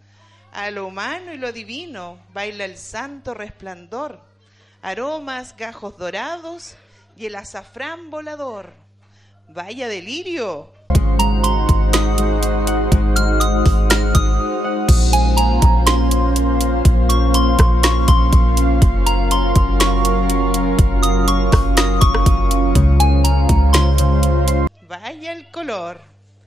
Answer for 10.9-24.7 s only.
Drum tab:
CC |----------------|----------------|x---------------|----------------|
HH |x-x-x-x-x-x-x-x-|x-x-x-o-x-x-----|x-x-x-x-x-x-x-x-|x-x-x-x-x-x-x-x-|
SD |--------o-------|--------o-------|--------o-------|------r-o-------|
BD |o-----o---------|o-----o---o-----|o-----o---------|o-----o---o-o---|

CC |----------------|----------------|----------------|
HH |x-x-x-x-x-x-x-x-|x-x-x-o-x-x-x-x-|x-x-x-x-x-x-x-x-|
SD |--------o-------|------r-o--r----|--------o-------|
BD |o-----o---------|o-----o---o-o---|o-----o---------|